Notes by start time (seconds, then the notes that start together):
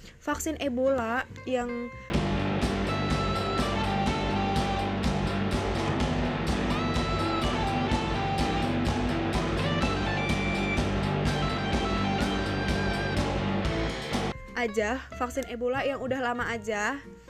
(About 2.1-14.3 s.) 2.10 G2 D3 G3, crash
2.14 G1, kick, snare, tambourine
2.34 G1 G2 D3 G3
2.39 tambourine
2.58 G2 D3 G3, crash
2.62 G2, kick, snare, tambourine
2.84 G1 G2 D3 G3, tambourine
2.89 E5
3.09 G1 G2 D3 G3, kick, snare, tambourine, crash
3.33 G1 G2 D3 G3, tambourine
3.55 G1 G2 D3 G3, kick, snare, crash
3.60 D5, tambourine
3.75 A4
3.80 G1 G2 D3 G3, tambourine
3.86 G4
4.06 G1 G2 D3 G3 A4, kick, snare, tambourine, crash
4.30 G1 G2 D3 G3, tambourine
4.35 G4
4.53 G2 D3 G3, kick, tambourine, crash
4.57 snare
4.77 G1 G2 D3 G3, tambourine
5.03 G1 G2 D3 G3, kick, snare, tambourine, crash
5.26 G1 G2 D3 G3, tambourine
5.50 G1 G2 D3 G3, kick, tambourine, crash
5.54 snare
5.74 G1 E2 B2 E3, snare, tambourine
5.88 floor tom
5.98 G1 E2 B2 E3, kick, snare, tambourine, crash
6.22 G1 E2 B2 E3, tambourine
6.47 E2 G2 B2 E3, kick, snare, tambourine, crash
6.70 G1 E2 B2 E3 E5, tambourine
6.94 G1 E2 B2 E3, kick, snare, tambourine, crash
7.19 G1 E2 B2 E3, tambourine
7.41 G1 E2 B2 E3 D5, kick, tambourine, crash
7.45 snare
7.53 A4
7.63 E2 B2 G4
7.67 G1 E3, tambourine
7.88 G1 E2 B2 E3 A4, kick, tambourine, crash
7.93 snare
8.14 G1 E2 B2 E3 G4, tambourine
8.38 E2 G2 B2 E3, kick, snare, tambourine, crash
8.62 G1 E2 B2 E3, tambourine
8.85 G1 E2 B2 E3, kick, snare, tambourine, crash
9.08 G1 E2 B2, tambourine
9.12 E3
9.32 G1 E2 B2 E3, kick, snare, tambourine, crash
9.57 G1 E2 B2 E3 D5, tambourine
9.80 G1 G2 D3 G3 E5, kick, snare, tambourine, crash
9.97 G5
10.03 G1 G2 D3 G3 A5, tambourine
10.17 D6
10.28 G2 D3 G3 D6, kick, snare, tambourine, crash
10.53 G1 G2 D3 G3, tambourine
10.77 G1 G2 D3 G3, kick, snare, tambourine, crash
11.00 G1 G2 D3 G3, tambourine
11.24 G1 G2 D3 G3, kick, snare, tambourine, crash
11.29 G5
11.42 E5
11.47 G1 G2 D3 G3, tambourine
11.58 G5
11.72 G1 G2 D3 G3 G5, kick, snare, tambourine, crash
11.85 E5
11.95 G1 G2 D3 G3, tambourine
12.04 G5
12.18 G2 D3 G3 G5, kick, snare, tambourine, crash
12.42 G1 G2 D3 G3, tambourine
12.64 G2 D3 G3
12.68 G1, kick, snare, tambourine, crash
12.90 G1 G2 D3 G3, tambourine
13.13 G2 D3 G3, kick, tambourine
13.17 G1, snare, crash
13.38 G1 G2 D3 G3
13.61 A2 E3 A3, kick, ride
13.66 A1, tambourine
13.78 tambourine
13.87 muted overdriven electric guitar stroke, muted picked electric bass stroke, ride, tambourine
14.02 tambourine
14.11 G1 G2 D3 G3, snare, ride, tambourine
14.26 tambourine